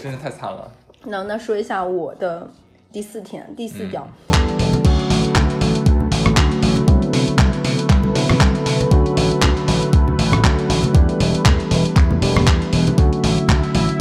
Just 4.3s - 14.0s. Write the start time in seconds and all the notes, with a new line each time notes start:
Already playing: D3 E3 G3 B3 D4 A4 D6
4.34 E2, kick, clap, closed hi-hat
4.48 closed hi-hat
4.59 E1, open hi-hat
4.73 closed hi-hat, high conga
4.84 D2 D3 F#3 A3 C#4 F#4 B4, kick, closed hi-hat, crash
4.99 closed hi-hat
5.10 A1, open hi-hat
5.25 muted slap bass stroke, closed hi-hat
5.35 D2, kick, clap, closed hi-hat, high conga
5.50 closed hi-hat
5.61 A1, open hi-hat
5.75 closed hi-hat
5.86 D2, kick, closed hi-hat
6.00 high conga
6.11 A1, open hi-hat
6.26 A1, cross-stick, closed hi-hat, low conga
6.36 D2 D3 F#3 A3 C#4 F#4, kick, clap, closed hi-hat
6.51 closed hi-hat
6.63 A1, open hi-hat
6.76 closed hi-hat, high conga
6.87 C2 D3 F#3 B3 C4 E4, kick, closed hi-hat
7.02 closed hi-hat
7.13 C3, open hi-hat
7.28 muted slap bass stroke, closed hi-hat
7.38 C2, kick, clap, closed hi-hat, high conga
7.53 closed hi-hat
7.64 C3, open hi-hat
7.79 closed hi-hat
7.90 C2, kick, clap, closed hi-hat
8.03 high conga
8.14 C3 D3 F#3 B3 C4 E4, open hi-hat
8.29 C3, cross-stick, open hi-hat, low conga
8.41 C2, kick, clap, closed hi-hat
8.55 closed hi-hat
8.66 C3, open hi-hat
8.80 closed hi-hat, high conga
8.90 D2 D3 F#3 A3 C#4 F#4, kick, closed hi-hat
9.06 closed hi-hat
9.17 A1, open hi-hat
9.31 muted slap bass stroke, closed hi-hat
9.42 D2, kick, clap, closed hi-hat, high conga
9.57 closed hi-hat
9.68 A1, open hi-hat
9.83 closed hi-hat
9.93 D2, kick, closed hi-hat
10.08 high conga
10.19 A1, open hi-hat
10.32 A1, cross-stick, closed hi-hat, low conga
10.43 D2 D3 F#3 A3 C#4 F#4, kick, clap, closed hi-hat
10.59 closed hi-hat
10.69 A1, open hi-hat
10.83 closed hi-hat, high conga
10.93 E2 E3 G3 B3 D4 G4, kick, closed hi-hat
11.09 closed hi-hat
11.20 E1, open hi-hat
11.34 muted slap bass stroke, closed hi-hat
11.45 E2, kick, clap, closed hi-hat, high conga
11.60 closed hi-hat
11.71 E1, open hi-hat
11.85 closed hi-hat
11.96 E2, kick, clap, closed hi-hat
12.11 high conga
12.21 E1 E3 G3 B3 D4 G4, open hi-hat
12.36 E1, cross-stick, open hi-hat, low conga
12.47 E2, kick, clap, closed hi-hat
12.62 closed hi-hat
12.73 E1, open hi-hat
12.87 closed hi-hat, high conga
12.97 D2 D3 F#3 A3 C#4 E4 F#4 E5, kick, closed hi-hat
13.13 closed hi-hat
13.24 A1, open hi-hat
13.38 muted slap bass stroke, closed hi-hat
13.48 D2, kick, clap, closed hi-hat, high conga
13.63 closed hi-hat
13.75 A1, open hi-hat
13.89 closed hi-hat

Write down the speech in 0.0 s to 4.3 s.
真是太惨了。那那说一下我的第四天，第四条，嗯